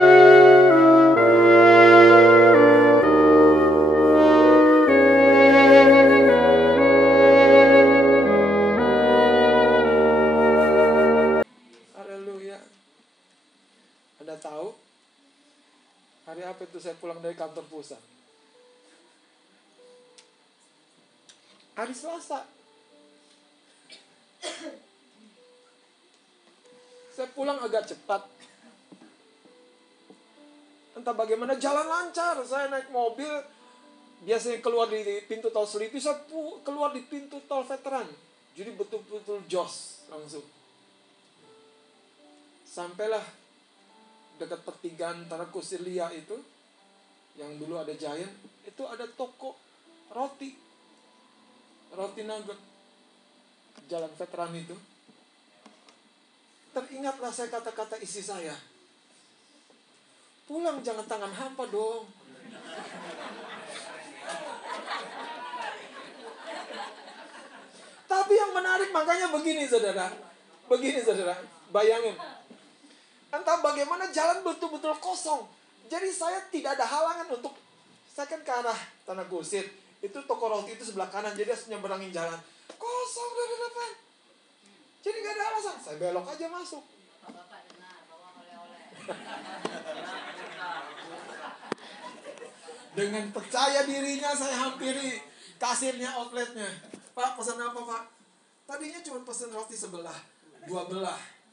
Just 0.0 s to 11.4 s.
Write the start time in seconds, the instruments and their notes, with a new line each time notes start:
Already playing: bassoon C#3, french horn F#4, clarinet G#4, flute E5, oboe F#5
0.70 french horn E4, oboe E5
1.15 bassoon A#2, french horn F4, clarinet G#4, flute D5, oboe F5
2.07 flute B4
2.54 french horn D4, oboe D5
3.01 bassoon D#2, french horn D#4, clarinet F#4, flute A#4, oboe D#5
3.94 french horn D#4, clarinet F#4, flute A#4, oboe D#5
4.42 flute B4
4.87 bassoon E2, french horn C#4, clarinet G#4, oboe C#5, flute C#5
6.28 french horn B3, oboe B4
6.76 french horn C#4, clarinet G#4, flute C#5, oboe C#5
8.25 french horn G#3, oboe G#4
8.77 bassoon D#2, french horn B3, clarinet G4, oboe B4, flute D#5
9.84 french horn A#3, clarinet G4, oboe A#4, flute D#5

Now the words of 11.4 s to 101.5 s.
Haleluya. Anda tahu, hari apa itu saya pulang dari kantor pusat? Hari Selasa. Saya pulang agak cepat. Entah bagaimana jalan lancar. Saya naik mobil. Biasanya keluar di pintu tol Selipi. Pu- keluar di pintu tol veteran. Jadi betul-betul jos langsung. Sampailah dekat pertigaan Tarakusilia itu. Yang dulu ada Giant. Itu ada toko roti. Roti nugget. Jalan veteran itu. Teringatlah saya kata-kata isi saya. Pulang jangan tangan hampa dong. Tapi yang menarik makanya begini saudara. Begini saudara. Bayangin. Entah bagaimana jalan betul-betul kosong. Jadi saya tidak ada halangan untuk. Saya kan ke arah Tanah Kusir. Itu toko roti itu sebelah kanan. Jadi harus nyeberangin jalan. Kosong dari depan. Jadi gak ada alasan. Saya belok aja masuk. Bapak dengar, bawa oleh-oleh. Dengan percaya dirinya saya hampiri kasirnya outletnya. Pak pesan apa pak? Tadinya cuma pesan roti sebelah, dua belah.